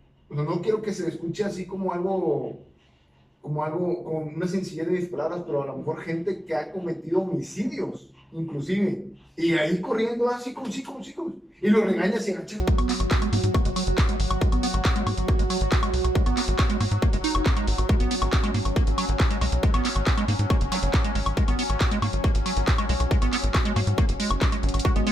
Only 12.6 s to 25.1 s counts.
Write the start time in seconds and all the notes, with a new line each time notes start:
Already playing: F#3 F#4
12.67 G#3, kick, closed hi-hat
12.78 G#1 B3, closed hi-hat, high woodblock
12.89 B3, clap, open hi-hat
13.00 G#1, closed hi-hat, high woodblock
13.11 kick, clap, closed hi-hat
13.22 G#3, closed hi-hat, high woodblock
13.33 G#2 A#3, open hi-hat
13.44 G#2, closed hi-hat
13.54 A#3, kick, closed hi-hat, high woodblock
13.65 F#1 G#3, closed hi-hat
13.76 F#3, open hi-hat, high woodblock
13.87 F#1, closed hi-hat
13.98 kick, clap, closed hi-hat, high woodblock
14.09 G#3, closed hi-hat
14.20 G#1, open hi-hat
14.31 G#1, closed hi-hat, high woodblock
14.41 G#3, kick, closed hi-hat
14.52 G#1 B3, closed hi-hat, high woodblock
14.63 B3, open hi-hat
14.74 G#1, closed hi-hat, high woodblock
14.85 kick, clap, closed hi-hat
14.96 G#3, closed hi-hat
15.07 G#2 A#3, open hi-hat, high woodblock
15.18 G#1, closed hi-hat
15.28 A#3, kick, closed hi-hat, high woodblock
15.39 G#1 G#3, closed hi-hat
15.50 F#3, open hi-hat, high woodblock
15.61 G#1, closed hi-hat
15.72 kick, clap, closed hi-hat
15.83 G#3, closed hi-hat, high woodblock
15.94 B1, open hi-hat
16.04 B1, closed hi-hat, high woodblock
16.15 G#3, kick, closed hi-hat
16.26 G#1 B3, closed hi-hat, high woodblock
16.37 B3, clap, open hi-hat
16.48 G#1, closed hi-hat
16.59 kick, clap, closed hi-hat, high woodblock
16.70 G#3, closed hi-hat
16.81 G#2 A#3, open hi-hat, high woodblock
16.91 G#2, closed hi-hat
17.02 A#3, kick, closed hi-hat, high woodblock
17.13 F#1 G#3, closed hi-hat
17.24 D#4, open hi-hat
17.35 F#1, closed hi-hat, high woodblock
17.46 B3, kick, clap, closed hi-hat
17.57 G#3, closed hi-hat, high woodblock
17.67 G#1, open hi-hat
17.78 G#1, closed hi-hat, high woodblock
17.89 G#3 C#4, kick, closed hi-hat, high woodblock
18.00 G#1 B3, closed hi-hat
18.11 B3, open hi-hat
18.22 G#1, closed hi-hat, high woodblock
18.33 kick, clap, closed hi-hat
18.44 G#3, closed hi-hat, high woodblock
18.54 G#2 A#3, open hi-hat
18.65 G#1, closed hi-hat, high woodblock
18.76 A#3, kick, closed hi-hat
18.87 G#1, closed hi-hat
18.98 F#3, open hi-hat, high woodblock
19.09 G#1, closed hi-hat
19.20 kick, clap, closed hi-hat, high woodblock
19.30 G#3, closed hi-hat
19.41 B1 G#3, open hi-hat, high woodblock
19.52 B1, closed hi-hat
19.63 G#3, kick, closed hi-hat
19.74 G#1 B3, closed hi-hat, high woodblock
19.85 B3, clap, open hi-hat
19.96 G#1, closed hi-hat, high woodblock
20.07 kick, clap, closed hi-hat
20.18 G#3, closed hi-hat, high woodblock
20.28 G#2 A#3, open hi-hat
20.39 G#2, closed hi-hat
20.50 A#3, kick, closed hi-hat, high woodblock
20.61 F#1, closed hi-hat
20.72 F#3, open hi-hat, zap, high woodblock
20.83 F#1, closed hi-hat
20.94 kick, clap, closed hi-hat, high woodblock
21.04 G#3, closed hi-hat
21.15 G#1 G#3, open hi-hat
21.26 G#1, closed hi-hat, high woodblock
21.37 G#3, kick, closed hi-hat
21.48 G#1 B3, closed hi-hat, high woodblock
21.59 B3, open hi-hat
21.70 G#1, closed hi-hat, high woodblock
21.81 kick, clap, closed hi-hat
21.91 G#3, closed hi-hat
22.02 G#2 A#3, open hi-hat, high woodblock
22.13 G#1, closed hi-hat
22.24 A#3, kick, closed hi-hat, high woodblock
22.35 G#1, closed hi-hat
22.46 F#3, open hi-hat, high woodblock
22.57 G#1, closed hi-hat
22.68 kick, clap, closed hi-hat
22.78 G#3, closed hi-hat, high woodblock
22.89 B1 G#3, open hi-hat
23.00 B1, closed hi-hat, high woodblock
23.11 G#3, kick, closed hi-hat
23.22 G#1 B3, closed hi-hat, high woodblock
23.33 B3, clap, open hi-hat
23.44 G#1, closed hi-hat
23.54 kick, clap, closed hi-hat, high woodblock
23.65 G#3, closed hi-hat
23.76 G#2 A#3, open hi-hat, high woodblock
23.87 G#2, closed hi-hat
23.98 A#3, kick, closed hi-hat, high woodblock
24.09 F#1, closed hi-hat
24.20 G#3, open hi-hat
24.31 F#1, closed hi-hat, high woodblock
24.41 G#3, kick, clap, closed hi-hat
24.52 G#3, closed hi-hat, high woodblock
24.63 G#1, closed hi-hat
24.69 closed hi-hat
24.74 G#1, closed hi-hat, high woodblock
24.79 closed hi-hat
24.85 G#3 C#4 F#4, kick, high woodblock
24.96 G#1 G#3 B3, closed hi-hat
25.07 G#3 B3, open hi-hat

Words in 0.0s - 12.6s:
no quiero que se escuche así como algo como algo, con una sencillez de mis palabras, pero a lo mejor gente que ha cometido homicidios, inclusive, y ahí corriendo así con chicos, chicos, y lo regañas y agachan